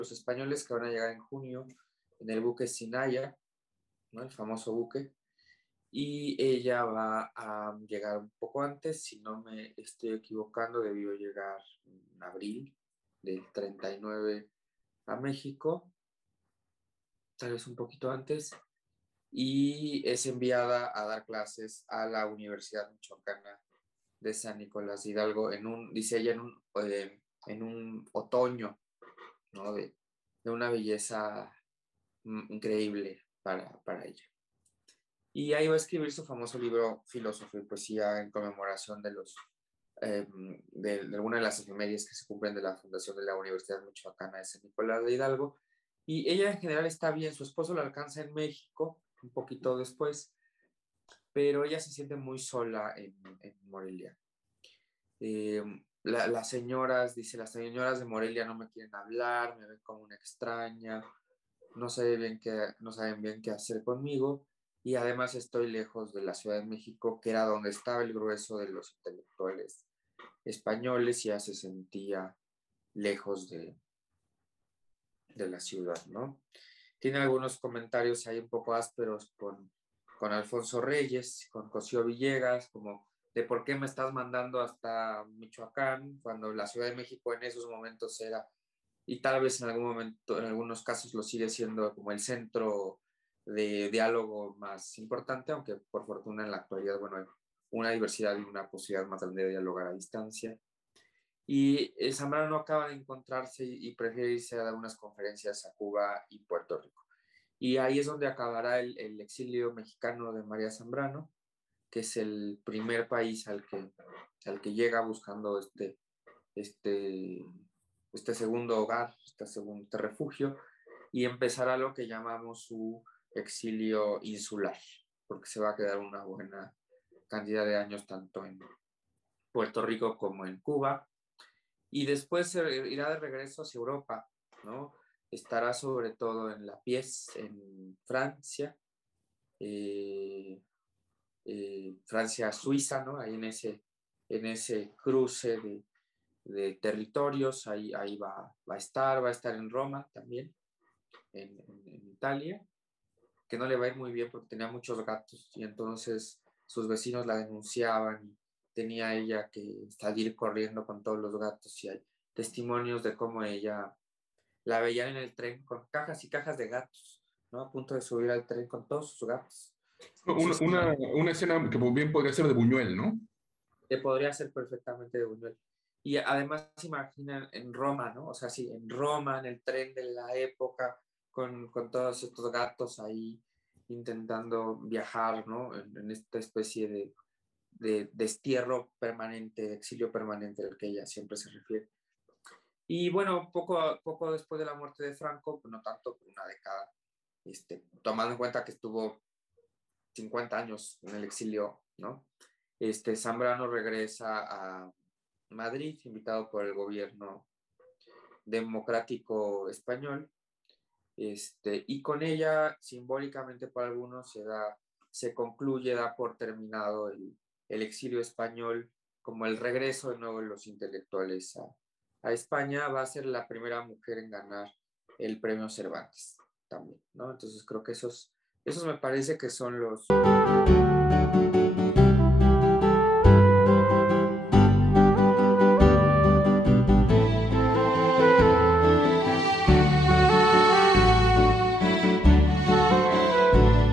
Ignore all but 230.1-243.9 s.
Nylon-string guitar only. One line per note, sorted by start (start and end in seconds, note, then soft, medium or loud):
230.23 230.37 D3 soft
230.23 230.37 G3 medium
230.23 230.37 B3 medium
230.23 230.38 G4 medium
230.46 230.58 D3 medium
230.46 230.59 G3 soft
230.46 230.59 B3 medium
230.46 230.59 G4 medium
230.66 230.79 D3 medium
230.66 230.79 F#3 medium
230.66 230.80 A3 medium
230.66 230.80 D4 medium
230.66 230.80 F#4 medium
231.10 231.23 F#3 medium
231.10 231.23 A3 medium
231.10 231.24 D4 medium
231.10 231.24 F#4 medium
231.33 231.45 F#3 soft
231.33 231.45 A3 medium
231.33 231.45 D4 soft
231.33 231.46 F#4 soft
231.53 231.66 F#3 medium
231.53 231.66 A3 medium
231.53 231.67 D4 medium
231.53 231.67 F#4 medium
231.77 231.88 F#3 soft
231.77 231.88 A3 soft
231.77 231.89 D4 medium
231.77 231.89 F#4 medium
231.96 232.09 C3 medium
231.96 232.09 E3 medium
231.96 232.10 G3 medium
231.96 232.10 E4 medium
231.96 232.10 G4 medium
232.40 232.53 E3 medium
232.40 232.53 G3 medium
232.40 232.53 E4 medium
232.40 232.53 G4 medium
232.61 232.74 E3 soft
232.61 232.74 G3 soft
232.61 232.74 E4 soft
232.61 232.74 G4 soft
232.81 232.95 E3 medium
232.81 232.95 G3 medium
232.81 232.95 E4 medium
232.81 232.95 G4 medium
233.24 233.37 C3 medium
233.24 233.37 E3 medium
233.24 233.38 G3 medium
233.24 233.38 E4 medium
233.24 233.38 G4 medium
233.66 233.79 E3 soft
233.66 233.79 G3 medium
233.66 233.80 E4 soft
233.66 233.80 G4 medium
233.89 234.01 E3 soft
233.89 234.01 G3 soft
233.89 234.02 E4 soft
233.89 234.02 G4 medium
234.09 234.22 E3 medium
234.09 234.22 G3 medium
234.09 234.23 E4 medium
234.09 234.23 G4 medium
234.52 234.65 G2 medium
234.52 234.65 D3 medium
234.52 234.65 G3 medium
234.52 234.65 B3 medium
234.52 234.65 D4 medium
234.52 234.66 G4 medium
234.95 235.08 G3 medium
234.95 235.08 B3 medium
234.95 235.08 D4 medium
234.95 235.08 G4 soft
235.17 235.29 G3 medium
235.17 235.29 B3 medium
235.17 235.29 D4 medium
235.17 235.29 G4 medium
235.37 235.50 G3 medium
235.37 235.51 B3 medium
235.37 235.51 D4 medium
235.37 235.51 G4 medium
235.59 235.71 G3 medium
235.59 235.72 B3 medium
235.59 235.72 D4 soft
235.59 235.72 G4 medium
235.80 235.93 G2 medium
235.80 235.93 D3 medium
235.80 235.93 G3 medium
235.80 235.93 B3 medium
235.80 235.94 D4 medium
235.80 235.94 G4 medium
236.23 236.36 G3 soft
236.23 236.36 B3 soft
236.23 236.36 D4 medium
236.23 236.37 G4 medium
236.44 236.57 G3 medium
236.44 236.57 B3 soft
236.44 236.57 D4 medium
236.44 236.58 G4 medium
236.64 236.78 G3 soft
236.64 236.79 B3 medium
236.64 236.79 D4 medium
236.64 236.79 G4 medium
236.87 237.00 G3 medium
236.87 237.01 B3 medium
236.87 237.01 D4 medium
236.87 237.01 G4 medium
237.09 237.22 A2 medium
237.09 237.22 E3 medium
237.09 237.23 C4 medium
237.09 237.23 E4 medium
237.09 237.23 A4 medium
237.50 237.65 E3 soft
237.50 237.65 C4 soft
237.50 237.66 E4 medium
237.50 237.66 A4 medium
237.73 237.87 E3 soft
237.73 237.87 C4 medium
237.73 237.87 E4 soft
237.73 237.87 A4 soft
237.95 238.08 E3 medium
237.95 238.08 C4 medium
237.95 238.09 E4 medium
237.95 238.09 A4 medium
238.17 238.30 E3 medium
238.17 238.30 C4 soft
238.17 238.31 E4 soft
238.17 238.31 A4 medium
238.37 238.51 A2 medium
238.37 238.51 E3 medium
238.37 238.52 C4 medium
238.37 238.52 E4 medium
238.37 238.52 A4 medium
238.83 238.95 E3 medium
238.83 238.96 C4 medium
238.83 238.96 E4 medium
238.83 238.96 A4 medium
239.04 239.16 E3 soft
239.04 239.16 C4 medium
239.04 239.17 E4 medium
239.04 239.17 A4 medium
239.26 239.38 E3 medium
239.26 239.38 C4 medium
239.26 239.39 E4 medium
239.26 239.39 A4 medium
239.68 239.81 D3 medium
239.68 239.80 F#3 medium
239.68 239.81 A3 medium
239.68 239.81 D4 medium
239.68 239.81 F#4 medium
240.09 240.22 F#3 medium
240.09 240.22 A3 soft
240.09 240.23 D4 soft
240.09 240.23 F#4 medium
240.32 240.44 F#3 soft
240.32 240.44 A3 medium
240.32 240.44 D4 medium
240.32 240.44 F#4 soft
240.52 240.65 F#3 medium
240.52 240.65 A3 medium
240.52 240.65 D4 medium
240.52 240.65 F#4 medium
240.94 241.07 D3 medium
240.94 241.07 F#3 medium
240.94 241.08 A3 medium
240.94 241.08 D4 medium
240.94 241.08 F#4 medium
241.35 241.49 F#3 medium
241.35 241.49 A3 medium
241.35 241.50 D4 medium
241.35 241.50 F#4 medium
241.80 241.94 F#3 medium
241.80 241.94 A3 soft
241.80 241.94 D4 medium
241.80 241.94 F#4 medium
242.02 242.15 F#3 medium
242.02 242.15 A3 medium
242.02 242.15 D4 medium
242.02 242.16 F#4 medium
242.25 242.37 D3 medium
242.25 242.37 F#3 medium
242.25 242.38 A3 medium
242.25 242.38 D4 medium
242.25 242.38 F#4 medium
242.66 242.80 F#3 soft
242.66 242.80 A3 medium
242.66 242.81 D4 medium
242.66 242.81 F#4 medium
242.89 243.02 F#3 soft
242.89 243.02 A3 soft
242.89 243.02 D4 soft
242.89 243.02 F#4 medium
243.11 243.24 F#3 soft
243.11 243.24 A3 soft
243.11 243.24 D4 medium
243.11 243.24 F#4 medium
243.54 243.67 D3 medium
243.54 243.67 F#3 medium
243.54 243.67 A3 medium
243.54 243.67 D4 medium
243.54 243.67 F#4 medium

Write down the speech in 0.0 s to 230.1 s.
los españoles que van a llegar en junio en el buque Sinaya, ¿no? el famoso buque, y ella va a llegar un poco antes, si no me estoy equivocando, debió llegar en abril del 39 a México, tal vez un poquito antes, y es enviada a dar clases a la Universidad Michoacana de San Nicolás Hidalgo en un, dice ella, en un, eh, en un otoño, ¿no? De, de una belleza mm, increíble para, ella. Y ahí va a escribir su famoso libro Filosofía y Poesía en conmemoración de los eh, de, alguna de las efemérides que se cumplen de la fundación de la Universidad Michoacana de San Nicolás de Hidalgo. Y ella en general está bien, su esposo la alcanza en México un poquito después, pero ella se siente muy sola en, en Morelia. Eh, la, las señoras, dice, las señoras de Morelia no me quieren hablar, me ven como una extraña, no saben bien qué, no saben bien qué hacer conmigo y además estoy lejos de la Ciudad de México, que era donde estaba el grueso de los intelectuales españoles, y ya se sentía lejos de, de la ciudad, ¿no? Tiene algunos comentarios ahí un poco ásperos con, con Alfonso Reyes, con Cosío Villegas, como de por qué me estás mandando hasta Michoacán, cuando la Ciudad de México en esos momentos era, y tal vez en algún momento, en algunos casos lo sigue siendo como el centro de diálogo más importante, aunque por fortuna en la actualidad, bueno, hay una diversidad y una posibilidad más grande de dialogar a distancia. Y Zambrano no acaba de encontrarse y, prefiere irse a dar unas conferencias a Cuba y Puerto Rico. Y ahí es donde acabará el, el, exilio mexicano de María Zambrano, que es el primer país al que, al que llega buscando este, este, este segundo hogar, este segundo este refugio, y empezará lo que llamamos su exilio insular, porque se va a quedar una buena cantidad de años tanto en Puerto Rico como en Cuba. Y después irá de regreso hacia Europa, ¿no? Estará sobre todo en La Pies, en Francia, eh, eh, Francia-Suiza, ¿no? Ahí en ese, en ese cruce de, de territorios, ahí, ahí va, va, a estar, va a estar en Roma también, en, en, en Italia que no le va a ir muy bien porque tenía muchos gatos y entonces sus vecinos la denunciaban y tenía ella que salir corriendo con todos los gatos y hay testimonios de cómo ella la veían en el tren con cajas y cajas de gatos, ¿no? A punto de subir al tren con todos sus gatos. Una, una, una escena que bien podría ser de Buñuel, ¿no? Que podría ser perfectamente de Buñuel. Y además se imaginan en Roma, ¿no? O sea, sí, en Roma, en el tren de la época, con, con todos estos gatos ahí intentando viajar, ¿no? En, en esta especie de, de, destierro permanente, de exilio permanente al que ella siempre se refiere. Y bueno, poco, poco después de la muerte de Franco, pues no tanto, por una década, este, tomando en cuenta que estuvo 50 años en el exilio, ¿no? Este, Zambrano regresa a Madrid, invitado por el gobierno democrático español, este, y con ella, simbólicamente para algunos, se, da, se concluye, da por terminado el, exilio español como el regreso de nuevo de los intelectuales a, a, España. Va a ser la primera mujer en ganar el premio Cervantes también, ¿no? Entonces creo que esos, esos me parece que son los,